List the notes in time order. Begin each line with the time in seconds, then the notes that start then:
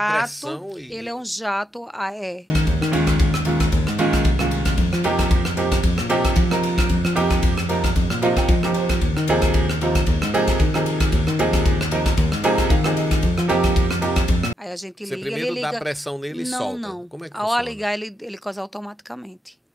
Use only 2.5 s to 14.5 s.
Already playing: A#2 D#3 G#3 C#4 D#4
2.55 kick, cross-stick, ride
2.67 D#2, kick, ride
2.81 D#3, cross-stick
2.91 D#2 A#2 D#3 G#3 C#4 F4, ride
3.07 kick, cross-stick, ride
3.19 kick, ride
3.34 cross-stick
3.45 A#2 D#3 G#3 C#4 F4, ride
3.60 kick, cross-stick, ride
3.72 D#2 C#4 G#4, kick, ride
3.87 G#2, cross-stick
3.99 A#2 D#3 G#3 C#4 F4, ride
4.13 muted fingered electric bass stroke, kick, cross-stick, ride
4.25 C2, kick, ride
4.39 A#2 D#3 G#3 C#4 F4, cross-stick
4.51 ride
4.65 kick, cross-stick, ride
4.78 F2, kick, ride
4.93 F3, cross-stick
5.04 F2 C3 F3 A#3 D#4 G4, ride
5.19 kick, cross-stick, ride
5.31 kick, ride
5.45 cross-stick
5.57 C3 F3 A#3 D#4 G4, ride
5.72 kick, cross-stick, ride
5.83 F2 D#4 G4, kick, ride
5.98 A#2, cross-stick
6.09 C3 F3 A#3 D#4 G4, ride
6.24 muted fingered electric bass stroke, kick, cross-stick, ride
6.36 F3, kick, ride
6.51 C3 F3 A#3 D#4 A#4, cross-stick
6.63 ride
6.78 kick, cross-stick, ride
6.89 F2, kick, ride
7.05 F3, cross-stick
7.15 F2 C3 F3 A#3 D#4 G4, ride
7.30 kick, cross-stick, ride
7.43 kick, ride
7.58 cross-stick
7.69 C3 F3 A#3 D#4 A#4, ride
7.84 kick, cross-stick, ride
7.96 F2 D#4 G4, kick, ride
8.10 A#2, cross-stick
8.22 C3 F3 A#3 D#4 F4 A#5, ride
8.36 G5, muted fingered electric bass stroke, kick, cross-stick, ride
8.49 F3 D#5, kick, ride
8.63 C3 F3 A#3 D#4 G4, cross-stick
8.74 C5, ride
8.89 kick, cross-stick, ride
9.01 D#2, kick, ride
9.17 D#3, cross-stick
9.28 D#2 C3 F3 A#3 D#4 G#4, ride
9.42 kick, cross-stick, ride
9.54 kick, ride
9.70 cross-stick
9.81 C3 F3 A#3 D#4 F4, ride
9.95 kick, cross-stick, ride
10.06 D#2 D#4 G#4, kick, ride
10.22 G#2, cross-stick
10.34 C3 F3 A#3 D#4 G#4, ride
10.47 muted fingered electric bass stroke, kick, cross-stick, ride
10.60 D#3, kick, ride
10.74 C3 F3 A#3 D#4 G#4, cross-stick
10.86 ride
11.00 kick, cross-stick, ride
11.12 D#2, kick, ride
11.27 D#3, cross-stick
11.39 D#2 C3 F3 A#3 D#4 G#4, ride
11.53 kick, cross-stick, ride
11.66 kick, ride
11.81 cross-stick
11.91 C3 F3 A#3 D#4 A#4, ride
12.06 kick, cross-stick, ride
12.17 D#2 D#4 A#4, kick, ride
12.32 G#2, cross-stick
12.44 C3 F3 A#3 D#4 G#4 G#5, ride
12.58 kick, cross-stick, ride
12.70 D#3 F5, kick, ride
12.84 C3 F3 A#3 D#4 G#4, cross-stick
12.97 D#5, ride
13.11 kick, cross-stick, ride
13.22 F2, kick, ride
13.38 F3, cross-stick
13.48 F2 C3 F3 A#3 D#4 G4, ride
13.64 kick, cross-stick, ride
13.76 kick, ride
13.91 cross-stick
14.01 C3 F3 A#3 D#4 G4, ride
14.16 kick, cross-stick, ride
14.28 F2 D#4 A4, kick, ride
14.43 A#2, cross-stick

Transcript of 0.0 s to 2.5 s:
jato. e- Ele é um jato. Ah, é.